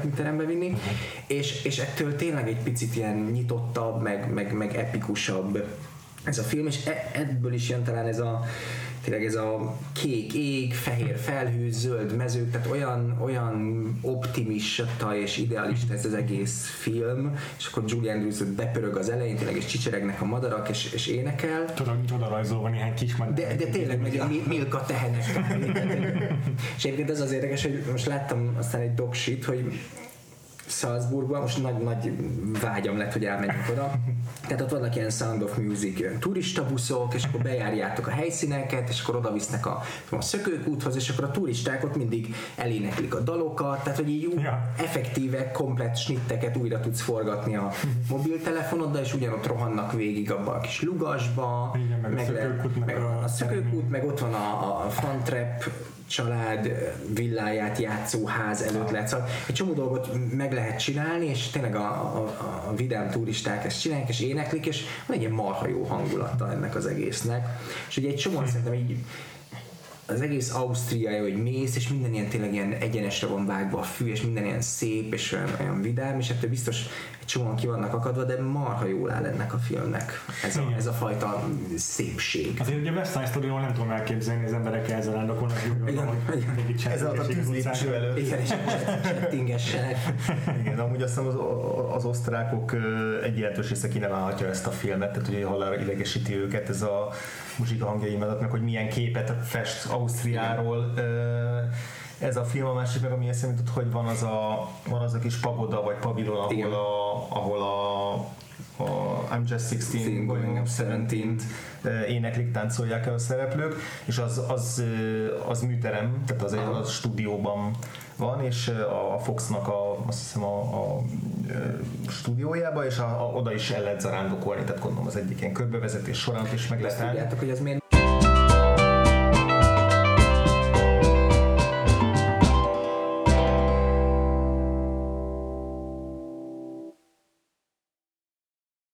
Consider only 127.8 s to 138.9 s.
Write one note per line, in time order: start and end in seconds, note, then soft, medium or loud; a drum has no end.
127.92 128.20 C2 medium
127.92 128.49 C3 medium
127.92 128.50 G3 medium
127.92 129.89 C4 medium
127.92 128.79 E4 medium
127.92 128.19 C5 medium
127.92 128.03 C5 medium
127.92 kick medium
127.92 cross-stick medium
127.92 low agogo medium
127.92 shekere medium
128.07 shekere soft
128.21 128.74 C2 medium
128.21 128.78 E5 medium
128.21 closed hi-hat soft
128.21 shekere medium
128.35 128.49 D5 medium
128.35 shekere soft
128.49 130.74 E3 medium
128.49 129.06 G3 medium
128.49 128.63 C5 medium
128.49 kick medium
128.49 cross-stick medium
128.49 low agogo medium
128.49 shekere medium
128.63 128.77 A4 medium
128.77 129.30 C2 medium
128.77 130.20 E4 medium
128.77 129.04 G4 medium
128.77 129.36 D5 medium
128.77 closed hi-hat soft
128.77 shekere medium
129.05 129.61 G3 medium
129.05 129.32 G4 medium
129.05 kick medium
129.05 cross-stick medium
129.05 low agogo soft
129.05 shekere medium
129.32 130.14 G2 medium
129.32 129.62 C3 medium
129.32 129.60 A4 medium
129.32 129.41 C5 medium
129.32 cross-stick medium
129.32 closed hi-hat soft
129.32 low agogo medium
129.32 shekere medium
129.49 129.88 E5 medium
129.61 130.15 G2 medium
129.61 130.19 G3 medium
129.61 129.88 B4 medium
129.61 kick medium
129.61 shekere medium
129.77 cross-stick medium
129.77 low agogo medium
129.89 130.19 C4 medium
129.89 130.16 C5 medium
129.89 130.04 E5 medium
129.89 closed hi-hat soft
129.89 shekere medium
130.05 130.17 D5 medium
130.17 130.45 C2 medium
130.17 130.74 C3 medium
130.17 130.74 G3 medium
130.17 132.13 C4 soft
130.17 131.03 E4 medium
130.17 131.83 C5 medium
130.17 130.31 E5 medium
130.17 kick medium
130.17 cross-stick medium
130.17 low agogo medium
130.17 shekere medium
130.31 130.45 D5 medium
130.31 shekere soft
130.45 130.99 C2 medium
130.45 130.72 C5 medium
130.45 closed hi-hat soft
130.45 shekere medium
130.62 shekere soft
130.74 132.40 E3 medium
130.74 131.31 G3 medium
130.74 131.01 G4 medium
130.74 kick medium
130.74 cross-stick medium
130.74 low agogo medium
130.74 shekere medium
131.01 131.55 C2 medium
131.01 131.59 E4 medium
131.01 131.15 B4 medium
131.01 closed hi-hat soft
131.01 shekere medium
131.15 131.29 C5 medium
131.30 131.86 G3 medium
131.30 131.57 D5 medium
131.30 kick medium
131.30 cross-stick medium
131.30 low agogo medium
131.30 shekere medium
131.57 132.40 G2 medium
131.57 131.87 C3 medium
131.57 132.82 E4 medium
131.57 131.71 C5 medium
131.57 cross-stick medium
131.57 closed hi-hat soft
131.57 low agogo medium
131.57 shekere medium
131.72 131.85 B4 medium
131.86 132.40 G2 medium
131.86 132.62 G3 medium
131.86 132.00 C5 medium
131.86 kick medium
131.86 snare soft
131.86 shekere medium
132.00 132.13 A4 medium
132.00 high tom soft
132.00 low agogo medium
132.13 132.39 C4 soft
132.13 132.41 G4 medium
132.13 mid tom medium
132.13 shekere medium
132.28 floor tom soft
132.41 132.58 C2 medium
132.41 133.28 C3 medium
132.41 132.59 C5 medium
132.41 kick medium
132.41 snare medium
132.41 low agogo medium
132.41 shekere medium
132.47 132.50 E5 medium
132.47 132.54 G5 medium
132.54 133.37 E3 medium
132.54 132.65 C6 medium
132.63 133.47 G3 medium
132.74 133.57 C4 medium
132.84 133.67 E4 medium
133.26 136.14 C2 medium
133.26 136.78 C3 medium
133.26 136.14 C5 medium
133.26 kick medium
133.26 crash medium
133.26 low agogo medium
133.26 shekere medium
133.31 136.16 E5 medium
133.35 136.88 E3 medium
133.35 136.18 G5 medium
133.35 136.20 C6 medium
133.47 136.88 G3 medium
133.58 136.88 C4 medium
133.68 136.88 E4 medium